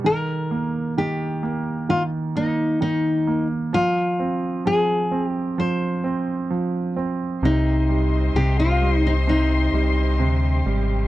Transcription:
0.04 grand piano D#3, nylon-string guitar A#4
0.51 grand piano A#3
0.98 grand piano D#3, nylon-string guitar G4
1.43 grand piano A#3
1.89 grand piano D#3, nylon-string guitar F4
2.36 grand piano A#3, nylon-string guitar D#4
2.81 grand piano D#3, nylon-string guitar D#4
3.27 grand piano A#3
3.73 grand piano F3, nylon-string guitar F4
4.19 grand piano C4
4.65 grand piano F3, nylon-string guitar G#4
5.11 grand piano C4
5.26 nylon-string guitar G4
5.58 grand piano F3, nylon-string guitar C5
6.04 grand piano C4
6.50 grand piano F3
6.96 grand piano C4
7.42 sub bass C2, grand piano C3, nylon-string guitar D#4, string section G4 C5 D#5 C6
7.89 grand piano G3
8.34 sub bass C2, grand piano C3, nylon-string guitar G4
8.60 nylon-string guitar F4
8.82 grand piano G3
9.07 nylon-string guitar D#4
9.27 grand piano C3, nylon-string guitar D#4
9.73 sub bass C2, grand piano G3
10.19 sub bass D2, grand piano C3
10.65 sub bass G#1, grand piano G3

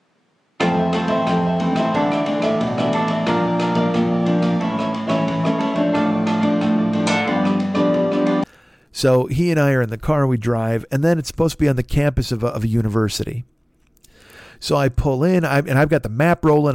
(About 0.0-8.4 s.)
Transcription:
0.60 nylon-string guitar F2 E3 A3 C4, cavaquinho F4 A4 C5 E5, kick, cross-stick, ride
0.78 cavaquinho A4 C5 E5
0.93 nylon-string guitar E3 A3 C4, cavaquinho F4 A4 C5 E5, cross-stick, ride
1.08 cavaquinho A4 C5 E5, kick, ride
1.27 nylon-string guitar F2 C3, kick, cross-stick, ride
1.46 cavaquinho A4 C5 E5
1.60 nylon-string guitar E3 A3 C4, muted cavaquinho stroke, ride
1.73 nylon-string guitar A2, cavaquinho E5, kick, cross-stick, ride
1.78 cavaquinho A4 C5
1.94 nylon-string guitar D3 E3 A3 D4, cavaquinho D4 A4 D5 E5, kick, ride
2.12 cavaquinho A4 D5 E5, cross-stick
2.26 nylon-string guitar E3 A3 D4, muted cavaquinho stroke, ride
2.40 nylon-string guitar A2, cavaquinho E5, kick, cross-stick, ride
2.44 cavaquinho A4 D5
2.61 nylon-string guitar A2 B2, kick, ride
2.77 nylon-string guitar E3 A3 D4, cavaquinho A4 D5 E5, cross-stick
2.93 cavaquinho D4 A4 D5 E5, ride
3.08 cavaquinho A4 D5 E5, kick, ride
3.26 nylon-string guitar A#2 F3 A#3 D4, cavaquinho D4 A#4 D5 F5, kick, cross-stick, ride
3.45 cavaquinho A#4 D5 F5
3.60 cavaquinho D4 A#4 D5 F5, cross-stick, ride
3.75 nylon-string guitar F3 A#3 D4, cavaquinho D5 F5, kick, ride
3.79 cavaquinho A#4
3.94 nylon-string guitar F2 A#2, kick, cross-stick, ride
4.12 cavaquinho A#4 D5 F5
4.25 nylon-string guitar F3 A#3 D4, muted cavaquinho stroke, ride
4.40 nylon-string guitar A#2, cavaquinho D5 F5, kick, cross-stick, ride
4.44 cavaquinho A#4
4.60 nylon-string guitar A2 E3 A3 C#4, cavaquinho E4 A4 C#5 E5, kick, ride
4.77 cavaquinho A4 C#5 E5, cross-stick
4.92 muted cavaquinho stroke, ride
5.07 nylon-string guitar E3 A3 C#4, cavaquinho A4 C#5 E5, kick, cross-stick, ride
5.28 nylon-string guitar E3, kick, ride
5.44 nylon-string guitar E3 A3 C#4, cavaquinho A4 C#5 E5, cross-stick
5.58 cavaquinho E4 A4 C#5 E5, ride
5.73 nylon-string guitar F3 A3 D4, cavaquinho A4 C#5 E5, kick, ride
5.93 nylon-string guitar A2, cavaquinho D4 A4 D5 F5, kick, cross-stick, ride
6.10 cavaquinho A4 D5 F5
6.26 cavaquinho D4 A4 D5 F5, cross-stick, ride
6.40 nylon-string guitar F3 A3 D4, cavaquinho A4 D5 F5, kick, ride
6.61 nylon-string guitar A2, kick, cross-stick, ride
6.77 cavaquinho A4 D5 F5
6.93 nylon-string guitar F3 A3 D4, muted cavaquinho stroke, ride
7.07 nylon-string guitar D3, cavaquinho A4 D5 F5, kick, cross-stick, ride
7.26 nylon-string guitar G2 F3 B3 D4, cavaquinho F4 G4 B4 D5, kick, ride
7.43 cavaquinho G4 B4 D5, cross-stick
7.60 muted cavaquinho stroke, ride
7.74 nylon-string guitar D3 F3 B3 D4, cavaquinho G4 B4 D5, kick, cross-stick, ride
7.94 nylon-string guitar D3 G3, kick, ride
8.11 nylon-string guitar F3 B3 D4, cavaquinho G4 B4 D5, cross-stick
8.26 cavaquinho F4 G4 B4 D5, ride
8.41 cavaquinho D5

